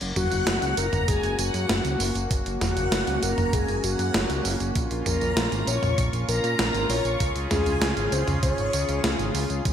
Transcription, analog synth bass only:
0.01 F#1
0.17 F#1
0.32 F#1
0.47 F#1
0.62 C#2
0.78 F#1
0.93 F#1
1.08 F#1
1.24 F#1
1.39 F#1
1.54 F#2
1.69 F#1
1.85 C#2
2.00 F#1
2.16 F#1
2.31 F#1
2.46 F#1
2.61 F#1
2.77 F#1
2.92 F#1
3.08 C#2
3.23 F#1
3.38 F#1
3.53 F#1
3.69 F#1
3.84 F#1
3.99 F#2
4.15 F#1
4.30 C#2
4.45 F#1
4.60 F#1
4.76 A#1
4.91 A#1
5.06 A#1
5.22 A#1
5.37 A#1
5.52 G#1
5.67 A#1
5.82 A#1
5.98 A#1
6.13 A#1
6.29 A#1
6.44 A#2
6.59 A#1
6.74 G#1
6.90 A#1
7.05 A#1
7.20 C#2
7.36 C#2
7.51 C#2
7.66 C#2
7.82 C#2
7.97 G#1
8.12 C#2
8.28 C#2
8.43 C#2
8.58 G#1
8.74 C#2
8.89 C#2
9.04 C#2
9.19 G#1
9.35 C#2
9.50 C#2
9.65 F#1

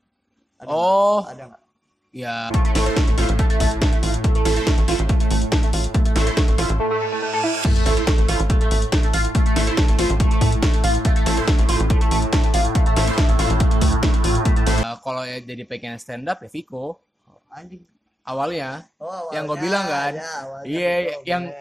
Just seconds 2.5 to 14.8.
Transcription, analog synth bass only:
2.75 A1
3.08 A1
3.18 A1
3.29 A1
3.60 A1
4.03 A1
4.45 A1
4.78 A1
4.88 A1
4.99 A1
5.31 A1
5.73 A1
6.16 A1
6.48 A1
6.58 A1
6.69 A1
7.86 A1
8.18 A1
8.28 A1
8.40 A1
8.71 A1
9.14 A1
9.56 A1
9.88 A1
9.99 A1
10.10 A1
10.41 A2
10.84 A1
11.26 A1
11.59 A1
11.69 A1
11.80 A1
12.11 A1
12.54 A1
12.96 A1
13.29 A1
13.39 A1
13.50 A1
13.82 D2
14.24 A1
14.67 A1

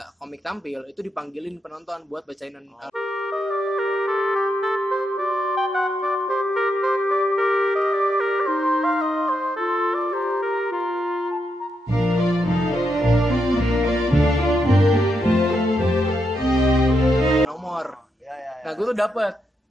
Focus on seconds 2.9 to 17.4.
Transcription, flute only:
2.94 D6
3.51 D6
4.07 C6
4.63 C6
5.20 C6
5.75 C6
6.30 D6
7.39 D6
7.94 D6
8.46 C6
9.02 C6
9.57 C6
10.14 A#5
10.72 A#5
11.30 A5
11.60 A#5

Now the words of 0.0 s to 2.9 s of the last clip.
komik tampil itu dipanggilin penonton buat bacain Oh.